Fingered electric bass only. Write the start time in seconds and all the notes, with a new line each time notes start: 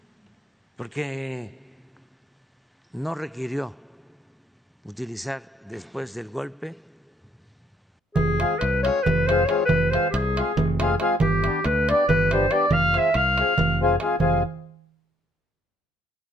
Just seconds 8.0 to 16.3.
8.17 F1
8.62 C2
9.07 F1
9.69 F1
10.14 C2
10.57 F1
11.21 G1
11.65 D2
12.09 G1
12.70 F1
13.15 C2
13.59 F1
14.20 F1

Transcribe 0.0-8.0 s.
porque no requirió utilizar después del golpe